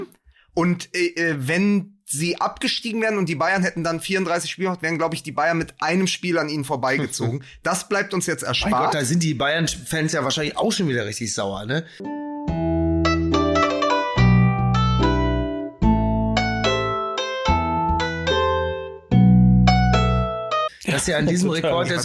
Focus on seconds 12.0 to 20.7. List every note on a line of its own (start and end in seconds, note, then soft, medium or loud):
12.04 12.47 D4 soft
12.48 13.58 E2 medium
12.48 13.30 E3 medium
13.05 13.13 E5 medium
13.31 13.99 D4 soft
13.31 14.00 E4 soft
13.31 14.00 G4 medium
13.31 13.54 D5 medium
13.55 13.63 E5 medium
13.63 13.70 D5 medium
13.70 13.80 C5 medium
13.82 13.89 D5 medium
13.90 14.18 B4 medium
14.16 14.44 B1 medium
14.16 14.97 B2 medium
14.16 14.74 G4 medium
14.58 15.39 B1 medium
14.74 15.02 A4 medium
14.99 15.65 D4 soft
14.99 15.66 E4 soft
14.99 15.66 G4 medium
14.99 15.59 B4 medium
15.82 16.89 A1 loud
15.82 16.63 A3 medium
16.37 16.66 F#5 loud
16.64 17.31 G4 soft
16.64 17.31 A4 soft
16.64 17.32 C5 medium
16.64 17.17 E5 loud
17.18 17.47 C5 medium
17.45 17.75 E2 loud
17.45 18.28 E3 medium
17.45 18.03 A4 medium
17.89 18.69 E2 medium
18.00 18.26 B4 medium
18.27 18.96 G4 medium
18.27 18.96 A4 soft
18.27 18.86 C5 medium
18.31 18.96 C5 medium
19.11 20.19 B1 loud
19.11 19.92 B3 medium
19.67 19.95 F#5 loud
19.93 20.60 A4 medium
19.93 20.60 B4 soft
19.93 20.50 E5 loud
19.93 20.60 F#5 medium
20.51 20.68 D#5 medium